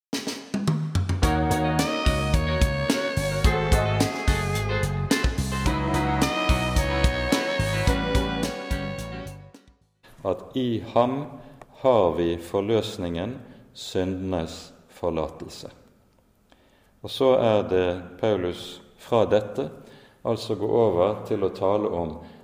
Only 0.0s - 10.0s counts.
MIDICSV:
0, 0, Header, 1, 8, 480
1, 0, Start_track
1, 0, Tempo, 554017
1, 1067, Time_signature, 4, 2, 24, 8
1, 8691, End_track
2, 0, Start_track
2, 0, Title_t, "Alto saxophone"
2, 0, Program_c, 0, 65
2, 1555, Note_on_c, 0, 75, 103
2, 2034, Note_on_c, 0, 73, 96
2, 2047, Note_off_c, 0, 75, 0
2, 2987, Note_off_c, 0, 73, 0
2, 2992, Note_on_c, 0, 69, 84
2, 3469, Note_on_c, 0, 68, 81
2, 3482, Note_off_c, 0, 69, 0
2, 4427, Note_off_c, 0, 68, 0
2, 5397, Note_on_c, 0, 75, 119
2, 5873, Note_on_c, 0, 73, 101
2, 5886, Note_off_c, 0, 75, 0
2, 6836, Note_on_c, 0, 71, 93
2, 6849, Note_off_c, 0, 73, 0
2, 7310, Note_off_c, 0, 71, 0
2, 7318, Note_on_c, 0, 73, 100
2, 8237, Note_off_c, 0, 73, 0
2, 8691, End_track
3, 0, Start_track
3, 0, Title_t, "Clean electric guitar"
3, 0, Program_c, 1, 27
3, 1062, Note_on_c, 1, 66, 84
3, 1070, Note_on_c, 1, 70, 88
3, 1078, Note_on_c, 1, 73, 92
3, 1169, Note_off_c, 1, 73, 0
3, 1182, Note_off_c, 1, 70, 0
3, 1225, Note_off_c, 1, 66, 0
3, 1300, Note_on_c, 1, 66, 47
3, 1309, Note_on_c, 1, 70, 53
3, 1314, Note_on_c, 1, 73, 53
3, 1419, Note_off_c, 1, 70, 0
3, 1420, Note_off_c, 1, 73, 0
3, 1423, Note_on_c, 1, 75, 60
3, 1426, Note_off_c, 1, 66, 0
3, 1430, Note_on_c, 1, 70, 52
3, 1437, Note_on_c, 1, 66, 49
3, 1551, Note_off_c, 1, 75, 0
3, 1554, Note_off_c, 1, 70, 0
3, 1558, Note_off_c, 1, 66, 0
3, 1774, Note_on_c, 1, 66, 82
3, 1783, Note_on_c, 1, 70, 86
3, 1788, Note_on_c, 1, 75, 87
3, 1897, Note_off_c, 1, 70, 0
3, 1897, Note_off_c, 1, 75, 0
3, 1941, Note_off_c, 1, 66, 0
3, 2140, Note_on_c, 1, 73, 82
3, 2147, Note_on_c, 1, 70, 73
3, 2152, Note_on_c, 1, 66, 68
3, 2252, Note_off_c, 1, 66, 0
3, 2259, Note_off_c, 1, 70, 0
3, 2261, Note_off_c, 1, 73, 0
3, 2500, Note_on_c, 1, 66, 72
3, 2508, Note_on_c, 1, 70, 78
3, 2515, Note_on_c, 1, 73, 89
3, 2611, Note_off_c, 1, 73, 0
3, 2622, Note_off_c, 1, 70, 0
3, 2664, Note_off_c, 1, 66, 0
3, 2862, Note_on_c, 1, 73, 60
3, 2871, Note_on_c, 1, 70, 52
3, 2876, Note_on_c, 1, 66, 46
3, 2971, Note_off_c, 1, 66, 0
3, 2982, Note_on_c, 1, 66, 77
3, 2985, Note_off_c, 1, 70, 0
3, 2988, Note_on_c, 1, 69, 70
3, 2990, Note_off_c, 1, 73, 0
3, 2996, Note_on_c, 1, 72, 79
3, 3094, Note_off_c, 1, 72, 0
3, 3101, Note_off_c, 1, 69, 0
3, 3145, Note_off_c, 1, 66, 0
3, 3222, Note_on_c, 1, 66, 54
3, 3230, Note_on_c, 1, 69, 59
3, 3235, Note_on_c, 1, 72, 59
3, 3337, Note_off_c, 1, 72, 0
3, 3338, Note_off_c, 1, 69, 0
3, 3340, Note_on_c, 1, 75, 62
3, 3342, Note_off_c, 1, 66, 0
3, 3348, Note_on_c, 1, 69, 59
3, 3353, Note_on_c, 1, 66, 50
3, 3469, Note_off_c, 1, 75, 0
3, 3473, Note_off_c, 1, 69, 0
3, 3475, Note_off_c, 1, 66, 0
3, 3703, Note_on_c, 1, 66, 75
3, 3709, Note_on_c, 1, 69, 82
3, 3715, Note_on_c, 1, 75, 87
3, 3820, Note_off_c, 1, 75, 0
3, 3822, Note_off_c, 1, 69, 0
3, 3865, Note_off_c, 1, 66, 0
3, 4063, Note_on_c, 1, 72, 84
3, 4071, Note_on_c, 1, 69, 67
3, 4076, Note_on_c, 1, 66, 72
3, 4175, Note_off_c, 1, 66, 0
3, 4180, Note_off_c, 1, 69, 0
3, 4184, Note_off_c, 1, 72, 0
3, 4421, Note_on_c, 1, 66, 75
3, 4428, Note_on_c, 1, 69, 87
3, 4434, Note_on_c, 1, 72, 92
3, 4530, Note_off_c, 1, 72, 0
3, 4541, Note_off_c, 1, 69, 0
3, 4584, Note_off_c, 1, 66, 0
3, 4781, Note_on_c, 1, 72, 64
3, 4787, Note_on_c, 1, 69, 56
3, 4794, Note_on_c, 1, 66, 49
3, 4896, Note_off_c, 1, 66, 0
3, 4899, Note_on_c, 1, 64, 76
3, 4904, Note_off_c, 1, 69, 0
3, 4907, Note_on_c, 1, 66, 85
3, 4909, Note_off_c, 1, 72, 0
3, 4914, Note_on_c, 1, 71, 95
3, 5007, Note_off_c, 1, 71, 0
3, 5017, Note_off_c, 1, 66, 0
3, 5063, Note_off_c, 1, 64, 0
3, 5137, Note_on_c, 1, 64, 53
3, 5144, Note_on_c, 1, 66, 56
3, 5150, Note_on_c, 1, 71, 59
3, 5254, Note_off_c, 1, 71, 0
3, 5256, Note_off_c, 1, 66, 0
3, 5257, Note_on_c, 1, 73, 61
3, 5262, Note_off_c, 1, 64, 0
3, 5266, Note_on_c, 1, 66, 63
3, 5272, Note_on_c, 1, 64, 53
3, 5387, Note_off_c, 1, 73, 0
3, 5392, Note_off_c, 1, 66, 0
3, 5394, Note_off_c, 1, 64, 0
3, 5616, Note_on_c, 1, 64, 78
3, 5624, Note_on_c, 1, 66, 84
3, 5631, Note_on_c, 1, 73, 86
3, 5734, Note_off_c, 1, 73, 0
3, 5738, Note_off_c, 1, 66, 0
3, 5781, Note_off_c, 1, 64, 0
3, 5978, Note_on_c, 1, 71, 74
3, 5987, Note_on_c, 1, 66, 80
3, 5993, Note_on_c, 1, 64, 66
3, 6092, Note_off_c, 1, 64, 0
3, 6096, Note_off_c, 1, 66, 0
3, 6101, Note_off_c, 1, 71, 0
3, 6340, Note_on_c, 1, 64, 80
3, 6346, Note_on_c, 1, 66, 74
3, 6353, Note_on_c, 1, 71, 85
3, 6446, Note_off_c, 1, 71, 0
3, 6457, Note_off_c, 1, 66, 0
3, 6503, Note_off_c, 1, 64, 0
3, 6696, Note_on_c, 1, 71, 67
3, 6702, Note_on_c, 1, 66, 58
3, 6709, Note_on_c, 1, 64, 52
3, 6816, Note_on_c, 1, 55, 78
3, 6819, Note_off_c, 1, 66, 0
3, 6821, Note_off_c, 1, 64, 0
3, 6824, Note_on_c, 1, 61, 83
3, 6826, Note_off_c, 1, 71, 0
3, 6829, Note_on_c, 1, 66, 90
3, 6929, Note_off_c, 1, 66, 0
3, 6937, Note_off_c, 1, 61, 0
3, 6981, Note_off_c, 1, 55, 0
3, 7053, Note_on_c, 1, 55, 54
3, 7061, Note_on_c, 1, 61, 62
3, 7066, Note_on_c, 1, 66, 66
3, 7172, Note_off_c, 1, 61, 0
3, 7173, Note_off_c, 1, 66, 0
3, 7176, Note_on_c, 1, 67, 61
3, 7179, Note_off_c, 1, 55, 0
3, 7182, Note_on_c, 1, 61, 57
3, 7189, Note_on_c, 1, 55, 50
3, 7306, Note_off_c, 1, 67, 0
3, 7309, Note_off_c, 1, 61, 0
3, 7313, Note_off_c, 1, 55, 0
3, 7536, Note_on_c, 1, 55, 91
3, 7545, Note_on_c, 1, 61, 90
3, 7550, Note_on_c, 1, 67, 101
3, 7659, Note_off_c, 1, 67, 0
3, 7661, Note_off_c, 1, 61, 0
3, 7701, Note_off_c, 1, 55, 0
3, 7901, Note_on_c, 1, 66, 77
3, 7907, Note_on_c, 1, 61, 71
3, 7913, Note_on_c, 1, 55, 63
3, 8016, Note_off_c, 1, 55, 0
3, 8024, Note_off_c, 1, 61, 0
3, 8026, Note_off_c, 1, 66, 0
3, 8263, Note_on_c, 1, 55, 79
3, 8270, Note_on_c, 1, 61, 76
3, 8276, Note_on_c, 1, 66, 81
3, 8375, Note_off_c, 1, 66, 0
3, 8386, Note_off_c, 1, 61, 0
3, 8425, Note_off_c, 1, 55, 0
3, 8623, Note_on_c, 1, 66, 67
3, 8630, Note_on_c, 1, 61, 58
3, 8636, Note_on_c, 1, 55, 53
3, 8691, Note_off_c, 1, 55, 0
3, 8691, Note_off_c, 1, 61, 0
3, 8691, Note_off_c, 1, 66, 0
3, 8691, End_track
4, 0, Start_track
4, 0, Title_t, "Grand piano"
4, 0, Program_c, 2, 0
4, 1057, Note_on_c, 2, 58, 74
4, 1062, Note_on_c, 2, 63, 73
4, 1063, Note_on_c, 2, 66, 77
4, 1067, Note_on_c, 2, 73, 85
4, 1211, Control_c, 2, 64, 127
4, 1283, Note_off_c, 2, 58, 0
4, 1288, Note_off_c, 2, 63, 0
4, 1291, Note_off_c, 2, 66, 0
4, 1293, Note_off_c, 2, 73, 0
4, 1296, Note_on_c, 2, 58, 79
4, 1301, Note_on_c, 2, 63, 70
4, 1304, Note_on_c, 2, 66, 70
4, 1306, Note_on_c, 2, 73, 87
4, 2208, Note_off_c, 2, 58, 0
4, 2211, Note_off_c, 2, 63, 0
4, 2212, Note_off_c, 2, 66, 0
4, 2213, Note_off_c, 2, 73, 0
4, 2979, Note_on_c, 2, 57, 68
4, 2982, Note_on_c, 2, 66, 62
4, 2985, Note_on_c, 2, 68, 62
4, 2991, Note_on_c, 2, 72, 71
4, 2995, Control_c, 2, 64, 0
4, 3140, Control_c, 2, 64, 127
4, 3209, Note_off_c, 2, 57, 0
4, 3210, Note_off_c, 2, 66, 0
4, 3212, Note_off_c, 2, 68, 0
4, 3215, Note_off_c, 2, 72, 0
4, 3222, Note_on_c, 2, 57, 63
4, 3223, Note_on_c, 2, 66, 58
4, 3227, Note_on_c, 2, 68, 64
4, 3232, Note_on_c, 2, 75, 75
4, 4130, Note_off_c, 2, 57, 0
4, 4131, Note_off_c, 2, 66, 0
4, 4133, Note_off_c, 2, 68, 0
4, 4136, Note_off_c, 2, 75, 0
4, 4901, Note_on_c, 2, 54, 87
4, 4905, Note_on_c, 2, 63, 69
4, 4908, Note_on_c, 2, 64, 75
4, 4913, Note_on_c, 2, 71, 84
4, 4916, Control_c, 2, 64, 0
4, 5066, Control_c, 2, 64, 127
4, 5130, Note_off_c, 2, 54, 0
4, 5132, Note_off_c, 2, 63, 0
4, 5133, Note_off_c, 2, 64, 0
4, 5136, Note_off_c, 2, 71, 0
4, 5143, Note_on_c, 2, 54, 78
4, 5146, Note_on_c, 2, 63, 81
4, 5148, Note_on_c, 2, 64, 69
4, 5154, Note_on_c, 2, 71, 92
4, 6051, Note_off_c, 2, 54, 0
4, 6052, Note_off_c, 2, 63, 0
4, 6053, Note_off_c, 2, 64, 0
4, 6056, Note_off_c, 2, 71, 0
4, 6813, Note_on_c, 2, 55, 71
4, 6817, Note_on_c, 2, 61, 67
4, 6818, Note_on_c, 2, 66, 60
4, 6823, Note_on_c, 2, 71, 76
4, 6836, Control_c, 2, 64, 0
4, 6998, Control_c, 2, 64, 127
4, 7041, Note_off_c, 2, 55, 0
4, 7046, Note_off_c, 2, 61, 0
4, 7048, Note_off_c, 2, 66, 0
4, 7050, Note_off_c, 2, 71, 0
4, 7054, Note_on_c, 2, 55, 71
4, 7059, Note_on_c, 2, 61, 63
4, 7063, Note_on_c, 2, 66, 63
4, 7067, Note_on_c, 2, 71, 75
4, 7966, Note_off_c, 2, 55, 0
4, 7969, Note_off_c, 2, 61, 0
4, 7971, Note_off_c, 2, 66, 0
4, 7973, Note_off_c, 2, 71, 0
4, 8691, End_track
5, 0, Start_track
5, 0, Title_t, "Accordion"
5, 0, Program_c, 3, 21
5, 4909, Note_on_c, 3, 75, 70
5, 4910, Note_on_c, 3, 52, 68
5, 4911, Note_on_c, 3, 59, 64
5, 4911, Note_on_c, 3, 66, 84
5, 6807, Note_off_c, 3, 52, 0
5, 6807, Note_off_c, 3, 75, 0
5, 6832, Note_on_c, 3, 49, 74
5, 6833, Note_on_c, 3, 55, 77
5, 8691, Note_off_c, 3, 49, 0
5, 8691, Note_off_c, 3, 55, 0
5, 8691, Note_off_c, 3, 59, 0
5, 8691, Note_off_c, 3, 66, 0
5, 8691, End_track
6, 0, Start_track
6, 0, Title_t, "Slap bass"
6, 0, Program_c, 4, 36
6, 1065, Note_on_c, 4, 39, 94
6, 1251, Note_off_c, 4, 39, 0
6, 1304, Note_on_c, 4, 39, 96
6, 1583, Note_off_c, 4, 39, 0
6, 1787, Note_on_c, 4, 37, 83
6, 2023, Note_off_c, 4, 37, 0
6, 2023, Note_on_c, 4, 39, 96
6, 2210, Note_off_c, 4, 39, 0
6, 2265, Note_on_c, 4, 37, 84
6, 2451, Note_off_c, 4, 37, 0
6, 2743, Note_on_c, 4, 31, 83
6, 2930, Note_off_c, 4, 31, 0
6, 2983, Note_on_c, 4, 32, 95
6, 3169, Note_off_c, 4, 32, 0
6, 3220, Note_on_c, 4, 32, 89
6, 3501, Note_off_c, 4, 32, 0
6, 3704, Note_on_c, 4, 30, 91
6, 3944, Note_off_c, 4, 30, 0
6, 3944, Note_on_c, 4, 32, 98
6, 4130, Note_off_c, 4, 32, 0
6, 4181, Note_on_c, 4, 30, 82
6, 4368, Note_off_c, 4, 30, 0
6, 4661, Note_on_c, 4, 36, 90
6, 4903, Note_off_c, 4, 36, 0
6, 4903, Note_on_c, 4, 37, 98
6, 5089, Note_off_c, 4, 37, 0
6, 5140, Note_on_c, 4, 37, 101
6, 5420, Note_off_c, 4, 37, 0
6, 5623, Note_on_c, 4, 35, 83
6, 5858, Note_off_c, 4, 35, 0
6, 5858, Note_on_c, 4, 37, 110
6, 6100, Note_off_c, 4, 37, 0
6, 6100, Note_on_c, 4, 35, 94
6, 6287, Note_off_c, 4, 35, 0
6, 6576, Note_on_c, 4, 32, 86
6, 6764, Note_off_c, 4, 32, 0
6, 6819, Note_on_c, 4, 33, 98
6, 7006, Note_off_c, 4, 33, 0
6, 7058, Note_on_c, 4, 33, 102
6, 7338, Note_off_c, 4, 33, 0
6, 7544, Note_on_c, 4, 31, 88
6, 7729, Note_off_c, 4, 31, 0
6, 7779, Note_on_c, 4, 33, 104
6, 7966, Note_off_c, 4, 33, 0
6, 8018, Note_on_c, 4, 31, 87
6, 8206, Note_off_c, 4, 31, 0
6, 8497, Note_on_c, 4, 32, 92
6, 8685, Note_off_c, 4, 32, 0
6, 8691, End_track
7, 0, Start_track
7, 0, Title_t, "Muted clean electric guitar strokes"
7, 1179, Note_on_c, 9, 29, 47
7, 1266, Note_off_c, 9, 29, 0
7, 1663, Note_on_c, 9, 29, 44
7, 1750, Note_off_c, 9, 29, 0
7, 1901, Note_on_c, 9, 29, 46
7, 1987, Note_off_c, 9, 29, 0
7, 2018, Note_on_c, 9, 29, 34
7, 2104, Note_off_c, 9, 29, 0
7, 2263, Note_on_c, 9, 29, 37
7, 2349, Note_off_c, 9, 29, 0
7, 2382, Note_on_c, 9, 29, 41
7, 2468, Note_off_c, 9, 29, 0
7, 2622, Note_on_c, 9, 29, 43
7, 2708, Note_off_c, 9, 29, 0
7, 2746, Note_on_c, 9, 29, 41
7, 2833, Note_off_c, 9, 29, 0
7, 3104, Note_on_c, 9, 29, 43
7, 3191, Note_off_c, 9, 29, 0
7, 3586, Note_on_c, 9, 29, 35
7, 3673, Note_off_c, 9, 29, 0
7, 3823, Note_on_c, 9, 29, 42
7, 3910, Note_off_c, 9, 29, 0
7, 3945, Note_on_c, 9, 29, 41
7, 4032, Note_off_c, 9, 29, 0
7, 4186, Note_on_c, 9, 29, 34
7, 4272, Note_off_c, 9, 29, 0
7, 4307, Note_on_c, 9, 29, 42
7, 4394, Note_off_c, 9, 29, 0
7, 4540, Note_on_c, 9, 29, 47
7, 4627, Note_off_c, 9, 29, 0
7, 4657, Note_on_c, 9, 29, 38
7, 4744, Note_off_c, 9, 29, 0
7, 5018, Note_on_c, 9, 29, 47
7, 5104, Note_off_c, 9, 29, 0
7, 5501, Note_on_c, 9, 29, 40
7, 5588, Note_off_c, 9, 29, 0
7, 5737, Note_on_c, 9, 29, 37
7, 5824, Note_off_c, 9, 29, 0
7, 5861, Note_on_c, 9, 29, 41
7, 5948, Note_off_c, 9, 29, 0
7, 6102, Note_on_c, 9, 29, 43
7, 6189, Note_off_c, 9, 29, 0
7, 6221, Note_on_c, 9, 29, 48
7, 6308, Note_off_c, 9, 29, 0
7, 6456, Note_on_c, 9, 29, 52
7, 6543, Note_off_c, 9, 29, 0
7, 6578, Note_on_c, 9, 29, 38
7, 6665, Note_off_c, 9, 29, 0
7, 6940, Note_on_c, 9, 29, 46
7, 7026, Note_off_c, 9, 29, 0
7, 7421, Note_on_c, 9, 29, 42
7, 7508, Note_off_c, 9, 29, 0
7, 7662, Note_on_c, 9, 29, 46
7, 7749, Note_off_c, 9, 29, 0
7, 7778, Note_on_c, 9, 29, 49
7, 7865, Note_off_c, 9, 29, 0
7, 8147, Note_on_c, 9, 29, 44
7, 8234, Note_off_c, 9, 29, 0
7, 8386, Note_on_c, 9, 29, 48
7, 8472, Note_off_c, 9, 29, 0
7, 8501, Note_on_c, 9, 29, 44
7, 8588, Note_off_c, 9, 29, 0
7, 8691, End_track
8, 0, Start_track
8, 0, Title_t, "Drums"
8, 112, Note_on_c, 9, 38, 59
8, 199, Note_off_c, 9, 38, 0
8, 233, Note_on_c, 9, 38, 48
8, 319, Note_off_c, 9, 38, 0
8, 467, Note_on_c, 9, 48, 63
8, 553, Note_off_c, 9, 48, 0
8, 585, Note_on_c, 9, 47, 85
8, 672, Note_off_c, 9, 47, 0
8, 824, Note_on_c, 9, 43, 96
8, 911, Note_off_c, 9, 43, 0
8, 947, Note_on_c, 9, 43, 86
8, 1034, Note_off_c, 9, 43, 0
8, 1066, Note_on_c, 9, 36, 89
8, 1066, Note_on_c, 9, 42, 79
8, 1153, Note_off_c, 9, 36, 0
8, 1153, Note_off_c, 9, 42, 0
8, 1306, Note_on_c, 9, 42, 61
8, 1393, Note_off_c, 9, 42, 0
8, 1547, Note_on_c, 9, 42, 92
8, 1552, Note_on_c, 9, 38, 93
8, 1634, Note_off_c, 9, 42, 0
8, 1638, Note_off_c, 9, 38, 0
8, 1785, Note_on_c, 9, 46, 61
8, 1787, Note_on_c, 9, 36, 82
8, 1871, Note_off_c, 9, 46, 0
8, 1874, Note_off_c, 9, 36, 0
8, 2025, Note_on_c, 9, 36, 85
8, 2026, Note_on_c, 9, 42, 87
8, 2112, Note_off_c, 9, 36, 0
8, 2113, Note_off_c, 9, 42, 0
8, 2266, Note_on_c, 9, 36, 97
8, 2267, Note_on_c, 9, 42, 64
8, 2352, Note_off_c, 9, 36, 0
8, 2354, Note_off_c, 9, 42, 0
8, 2508, Note_on_c, 9, 42, 84
8, 2509, Note_on_c, 9, 38, 106
8, 2594, Note_off_c, 9, 42, 0
8, 2596, Note_off_c, 9, 38, 0
8, 2741, Note_on_c, 9, 46, 66
8, 2827, Note_off_c, 9, 46, 0
8, 2983, Note_on_c, 9, 42, 83
8, 2984, Note_on_c, 9, 36, 99
8, 3069, Note_off_c, 9, 42, 0
8, 3071, Note_off_c, 9, 36, 0
8, 3222, Note_on_c, 9, 36, 90
8, 3225, Note_on_c, 9, 42, 65
8, 3309, Note_off_c, 9, 36, 0
8, 3312, Note_off_c, 9, 42, 0
8, 3466, Note_on_c, 9, 42, 93
8, 3471, Note_on_c, 9, 38, 101
8, 3552, Note_off_c, 9, 42, 0
8, 3557, Note_off_c, 9, 38, 0
8, 3589, Note_on_c, 9, 38, 34
8, 3675, Note_off_c, 9, 38, 0
8, 3703, Note_on_c, 9, 46, 64
8, 3705, Note_on_c, 9, 36, 79
8, 3708, Note_on_c, 9, 38, 32
8, 3790, Note_off_c, 9, 46, 0
8, 3792, Note_off_c, 9, 36, 0
8, 3794, Note_off_c, 9, 38, 0
8, 3941, Note_on_c, 9, 42, 84
8, 4028, Note_off_c, 9, 42, 0
8, 4183, Note_on_c, 9, 42, 72
8, 4270, Note_off_c, 9, 42, 0
8, 4426, Note_on_c, 9, 42, 88
8, 4428, Note_on_c, 9, 38, 102
8, 4512, Note_off_c, 9, 42, 0
8, 4514, Note_off_c, 9, 38, 0
8, 4542, Note_on_c, 9, 36, 86
8, 4629, Note_off_c, 9, 36, 0
8, 4657, Note_on_c, 9, 46, 79
8, 4743, Note_off_c, 9, 46, 0
8, 4902, Note_on_c, 9, 42, 83
8, 4903, Note_on_c, 9, 36, 99
8, 4989, Note_off_c, 9, 42, 0
8, 4990, Note_off_c, 9, 36, 0
8, 5145, Note_on_c, 9, 42, 76
8, 5231, Note_off_c, 9, 42, 0
8, 5382, Note_on_c, 9, 42, 92
8, 5387, Note_on_c, 9, 38, 106
8, 5469, Note_off_c, 9, 42, 0
8, 5474, Note_off_c, 9, 38, 0
8, 5621, Note_on_c, 9, 46, 62
8, 5624, Note_on_c, 9, 36, 85
8, 5707, Note_off_c, 9, 46, 0
8, 5711, Note_off_c, 9, 36, 0
8, 5859, Note_on_c, 9, 42, 85
8, 5860, Note_on_c, 9, 36, 78
8, 5946, Note_off_c, 9, 42, 0
8, 5947, Note_off_c, 9, 36, 0
8, 6100, Note_on_c, 9, 42, 71
8, 6101, Note_on_c, 9, 36, 98
8, 6187, Note_off_c, 9, 42, 0
8, 6188, Note_off_c, 9, 36, 0
8, 6343, Note_on_c, 9, 42, 90
8, 6345, Note_on_c, 9, 38, 107
8, 6430, Note_off_c, 9, 42, 0
8, 6432, Note_off_c, 9, 38, 0
8, 6578, Note_on_c, 9, 46, 72
8, 6665, Note_off_c, 9, 46, 0
8, 6821, Note_on_c, 9, 36, 93
8, 6821, Note_on_c, 9, 42, 78
8, 6907, Note_off_c, 9, 42, 0
8, 6908, Note_off_c, 9, 36, 0
8, 7060, Note_on_c, 9, 36, 87
8, 7060, Note_on_c, 9, 42, 72
8, 7146, Note_off_c, 9, 36, 0
8, 7147, Note_off_c, 9, 42, 0
8, 7301, Note_on_c, 9, 42, 97
8, 7306, Note_on_c, 9, 38, 100
8, 7388, Note_off_c, 9, 42, 0
8, 7393, Note_off_c, 9, 38, 0
8, 7543, Note_on_c, 9, 42, 62
8, 7545, Note_on_c, 9, 36, 81
8, 7630, Note_off_c, 9, 42, 0
8, 7631, Note_off_c, 9, 36, 0
8, 7783, Note_on_c, 9, 42, 86
8, 7869, Note_off_c, 9, 42, 0
8, 8028, Note_on_c, 9, 42, 67
8, 8115, Note_off_c, 9, 42, 0
8, 8268, Note_on_c, 9, 42, 89
8, 8269, Note_on_c, 9, 38, 121
8, 8354, Note_off_c, 9, 42, 0
8, 8356, Note_off_c, 9, 38, 0
8, 8383, Note_on_c, 9, 36, 93
8, 8470, Note_off_c, 9, 36, 0
8, 8502, Note_on_c, 9, 46, 81
8, 8589, Note_off_c, 9, 46, 0
8, 8691, End_track
0, 0, End_of_file